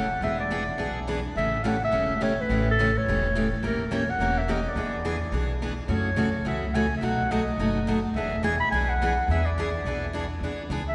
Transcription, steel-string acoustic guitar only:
0.22 0.42 E3 medium
0.22 0.42 B3 medium
0.22 0.43 D4 medium
0.22 0.43 G#4 medium
0.50 0.62 E3 medium
0.50 0.62 B3 medium
0.50 0.63 D4 medium
0.50 0.63 G#4 medium
0.78 0.98 E3 medium
0.78 0.98 B3 medium
0.78 0.99 D4 medium
0.78 0.99 G#4 medium
1.07 1.19 E3 medium
1.07 1.19 B3 medium
1.07 1.19 D4 medium
1.07 1.19 G#4 medium
1.37 1.56 C#3 medium
1.37 1.57 E3 medium
1.37 1.57 A3 medium
1.37 1.57 C#4 medium
1.37 1.57 G4 medium
1.64 1.75 C#3 medium
1.64 1.75 E3 medium
1.64 1.76 A3 medium
1.64 1.76 C#4 medium
1.64 1.76 G4 medium
1.91 2.12 C#3 medium
1.91 2.12 E3 medium
1.91 2.12 A3 medium
1.91 2.13 C#4 medium
1.91 2.12 G4 medium
2.21 2.32 C#3 medium
2.21 2.32 E3 medium
2.21 2.32 A3 medium
2.21 2.32 C#4 medium
2.21 2.33 G4 medium
2.50 2.69 C#3 medium
2.50 2.69 E3 medium
2.50 2.69 A3 medium
2.50 2.70 C#4 medium
2.50 2.70 G4 medium
2.79 2.89 C#3 medium
2.79 2.90 E3 medium
2.79 2.90 A3 medium
2.79 2.90 C#4 medium
2.79 2.90 G4 medium
3.08 3.27 C#3 medium
3.08 3.27 E3 medium
3.08 3.27 A3 medium
3.08 3.27 C#4 medium
3.08 3.27 G4 medium
3.35 3.46 C#3 medium
3.35 3.46 E3 medium
3.35 3.46 A3 medium
3.35 3.46 C#4 medium
3.35 3.47 G4 medium
3.62 3.82 E3 medium
3.62 3.82 A#3 medium
3.62 3.83 C#4 medium
3.62 3.83 G4 medium
3.62 3.83 A#4 medium
3.91 4.02 E3 medium
3.91 4.02 A#3 medium
3.91 4.02 C#4 medium
3.91 4.03 G4 medium
3.91 4.03 A#4 medium
4.20 4.39 E3 medium
4.20 4.39 A#3 medium
4.20 4.40 C#4 medium
4.20 4.40 G4 medium
4.20 4.40 A#4 medium
4.48 4.59 E3 medium
4.48 4.59 A#3 medium
4.48 4.59 C#4 medium
4.48 4.59 G4 medium
4.48 4.60 A#4 medium
4.76 4.95 E3 medium
4.76 4.96 B3 medium
4.76 4.96 D4 medium
4.76 4.96 G#4 medium
5.05 5.15 E3 medium
5.05 5.16 B3 medium
5.05 5.16 D4 medium
5.05 5.16 G#4 medium
5.32 5.52 E3 medium
5.32 5.52 B3 medium
5.32 5.52 D4 medium
5.32 5.53 G#4 medium
5.62 5.72 E3 medium
5.62 5.72 B3 medium
5.62 5.73 D4 medium
5.62 5.73 G#4 medium
5.88 6.08 C#3 medium
5.88 6.08 E3 medium
5.88 6.08 A3 medium
5.88 6.08 C#4 medium
5.88 6.09 F#4 medium
6.16 6.28 C#3 medium
6.16 6.28 E3 medium
6.16 6.28 A3 medium
6.16 6.28 C#4 medium
6.16 6.29 F#4 medium
6.45 6.64 C#3 medium
6.45 6.65 E3 medium
6.45 6.65 A3 medium
6.45 6.65 C#4 medium
6.45 6.65 F#4 medium
6.74 6.85 C#3 medium
6.74 6.86 E3 medium
6.74 6.85 A3 medium
6.74 6.85 C#4 medium
6.74 6.86 F#4 medium
7.01 7.21 B2 medium
7.01 7.22 F#3 medium
7.01 7.21 A3 medium
7.01 7.22 D#4 medium
7.01 7.22 F#4 medium
7.31 7.41 B2 medium
7.31 7.42 F#3 medium
7.31 7.42 A3 medium
7.31 7.42 D#4 medium
7.31 7.42 F#4 medium
7.59 7.78 B2 medium
7.59 7.78 F#3 medium
7.59 7.78 A3 medium
7.59 7.79 D#4 medium
7.59 7.79 F#4 medium
7.87 7.98 B2 medium
7.87 7.98 F#3 medium
7.87 7.98 A3 medium
7.87 7.99 D#4 medium
7.87 7.99 F#4 medium
8.16 8.35 E3 medium
8.16 8.35 B3 medium
8.16 8.36 D4 medium
8.16 8.36 G#4 medium
8.43 8.54 E3 medium
8.43 8.54 B3 medium
8.43 8.55 D4 medium
8.43 8.55 G#4 loud
8.72 8.91 E3 medium
8.72 8.91 B3 medium
8.72 8.92 D4 medium
8.72 8.92 G#4 medium
9.01 9.12 E3 medium
9.01 9.12 B3 medium
9.01 9.12 D4 medium
9.01 9.12 G#4 medium
9.30 9.48 E3 medium
9.30 9.49 B3 medium
9.30 9.49 D4 medium
9.30 9.49 G#4 medium
9.58 9.68 E3 medium
9.58 9.68 B3 medium
9.58 9.69 D4 medium
9.58 9.69 G#4 medium
9.85 10.04 E3 medium
9.85 10.05 B3 medium
9.85 10.05 D4 medium
9.85 10.06 G#4 medium
10.13 10.24 E3 medium
10.13 10.24 B3 medium
10.13 10.25 D4 medium
10.13 10.25 G#4 medium
10.43 10.61 E3 medium
10.43 10.62 B3 medium
10.43 10.62 D4 medium
10.43 10.62 G#4 medium
10.70 10.81 E3 medium
10.70 10.81 B3 medium
10.70 10.81 D4 medium
10.70 10.82 G#4 medium

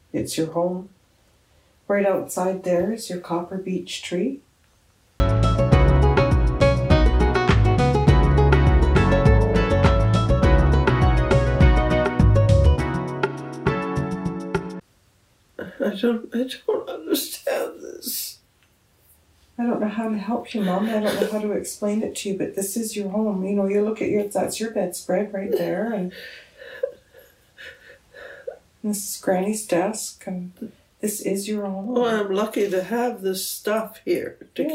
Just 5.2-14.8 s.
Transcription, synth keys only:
5.20 5.74 F#3 medium
5.20 5.75 C#4 medium
5.20 5.73 E4 medium
5.20 5.75 A4 medium
5.71 6.07 C#3 medium
5.71 6.07 B3 medium
5.71 6.08 D#4 medium
5.71 6.08 E4 medium
5.71 6.08 F#4 loud
6.16 6.89 C#3 medium
6.16 6.89 B3 medium
6.16 6.90 D#4 medium
6.16 6.90 E4 medium
6.16 6.91 F#4 medium
6.89 7.13 B2 medium
6.89 7.14 B3 medium
6.89 7.14 D#4 medium
6.89 7.15 F#4 medium
7.19 7.89 B2 medium
7.19 7.26 A#3 medium
7.19 7.90 D#4 medium
7.19 7.90 F#4 medium
7.26 7.93 B3 medium
8.07 8.42 C#3 medium
8.07 8.43 B3 medium
8.07 8.43 D#4 medium
8.07 8.43 E4 medium
8.07 8.44 F#4 loud
8.52 8.96 C#3 medium
8.52 8.96 B3 medium
8.52 8.96 D#4 medium
8.52 8.95 E4 medium
8.52 8.97 F#4 loud
8.95 9.43 F#3 loud
8.95 9.43 C#4 medium
8.95 9.44 E4 medium
8.95 9.44 A4 loud
9.54 10.24 F#3 medium
9.54 10.25 C#4 medium
9.54 10.25 E4 medium
9.54 10.26 A4 loud
10.42 10.78 C#3 medium
10.42 10.78 B3 medium
10.42 10.78 D#4 medium
10.42 10.78 E4 medium
10.42 10.79 F#4 loud
10.87 11.60 C#3 medium
10.87 11.59 B3 medium
10.87 11.60 D#4 medium
10.87 11.61 E4 medium
10.87 11.03 F#4 loud
11.02 11.17 C#5 medium
11.02 11.17 F#5 medium
11.18 11.31 G#4 medium
11.18 11.31 D#5 medium
11.32 11.46 G#4 medium
11.32 11.46 C#5 medium
11.47 11.61 F#4 medium
11.47 11.75 B4 medium
11.60 11.84 B2 loud
11.60 11.84 B3 medium
11.60 11.85 D#4 medium
11.60 11.85 F#4 loud
11.89 12.60 B2 medium
11.89 12.60 B3 medium
11.89 12.60 D#4 medium
11.89 12.61 F#4 loud
12.77 13.66 C#3 medium
12.77 13.66 B3 medium
12.77 13.67 D#4 medium
12.77 13.66 E4 medium
12.77 13.67 F#4 medium
13.65 14.60 F#3 medium
13.65 14.61 C#4 medium
13.65 14.61 E4 medium
13.65 14.62 A4 medium

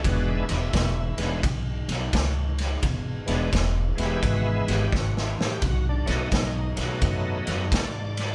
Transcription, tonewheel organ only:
0.04 0.45 E3 medium
0.04 0.45 G#3 medium
0.04 0.45 B3 medium
0.04 0.45 D4 medium
0.04 0.28 F#4 medium
0.30 0.51 E4 medium
0.49 0.55 D#4 medium
0.54 1.20 E4 medium
1.18 1.41 E3 medium
1.18 1.41 G#3 medium
1.18 1.42 B3 medium
1.18 1.42 D4 medium
3.26 3.50 E3 medium
3.26 3.50 G#3 medium
3.26 3.50 B3 medium
3.26 3.51 D4 medium
3.95 4.86 E3 medium
3.95 4.87 G#3 medium
3.95 4.87 B3 medium
3.95 4.49 E4 medium
3.95 4.04 F#4 medium
4.03 4.24 G4 loud
4.27 4.47 F#4 medium
4.50 4.71 E4 medium
4.68 4.73 F#4 medium
4.72 4.93 G4 medium
4.96 5.17 F#4 medium
5.19 5.40 E4 medium
5.42 5.63 G4 medium
5.65 5.86 F#4 medium
5.89 6.06 D4 medium
6.06 6.29 F#3 medium
6.06 6.29 A3 medium
6.06 6.29 B3 medium
6.06 6.13 D4 medium
6.06 6.11 D#4 medium
6.12 6.77 D#4 medium
6.76 7.66 F#3 medium
6.76 7.66 A3 medium
6.76 7.67 B3 medium
6.76 7.67 D#4 medium
7.75 8.35 D5 loud

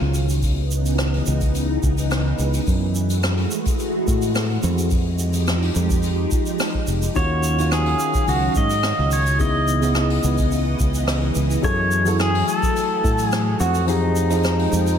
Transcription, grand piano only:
7.15 7.54 D#3 medium
7.15 7.55 C#4 medium
7.15 7.55 F4 medium
7.15 7.55 F#4 medium
7.57 7.71 D#3 medium
7.57 7.72 C#4 medium
7.57 7.72 F4 medium
7.57 7.72 F#4 medium
9.39 9.78 C#3 medium
9.39 9.79 B3 medium
9.39 9.79 D#4 medium
9.39 9.80 E4 medium
9.81 9.95 C#3 medium
9.81 9.96 B3 medium
9.81 9.96 D#4 medium
9.81 9.96 E4 medium
11.63 12.02 F#3 medium
11.63 12.03 E4 medium
11.63 12.03 G#4 medium
11.63 12.04 A4 medium
12.05 12.19 F#3 medium
12.05 12.20 E4 medium
12.05 12.20 G#4 medium
12.05 12.21 A4 loud
13.87 14.27 F3 medium
13.87 14.27 D#4 medium
13.87 14.28 G4 medium
13.87 14.28 G#4 medium
14.30 14.44 F3 medium
14.30 14.44 D#4 medium
14.30 14.45 G4 medium
14.30 14.45 G#4 medium

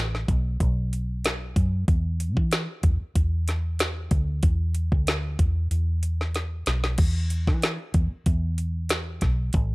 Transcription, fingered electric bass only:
0.00 0.25 A1 medium
0.28 0.58 B1 medium
0.60 1.52 B1 medium
1.56 1.86 F#2 medium
1.88 2.37 E2 medium
2.37 2.66 E3 medium
2.84 2.99 E2 loud
3.01 muted fingered electric bass stroke soft
3.16 4.08 E2 medium
4.11 4.41 D2 medium
4.43 4.88 E2 loud
4.92 5.35 D2 medium
5.39 5.69 E2 medium
5.71 6.63 E2 medium
6.67 6.97 B1 medium
6.99 7.49 E2 medium
7.47 7.77 E3 medium
7.94 8.10 E2 medium
8.12 muted fingered electric bass stroke soft
8.26 9.18 E2 medium
9.22 9.52 B1 medium
9.54 9.75 A1 loud

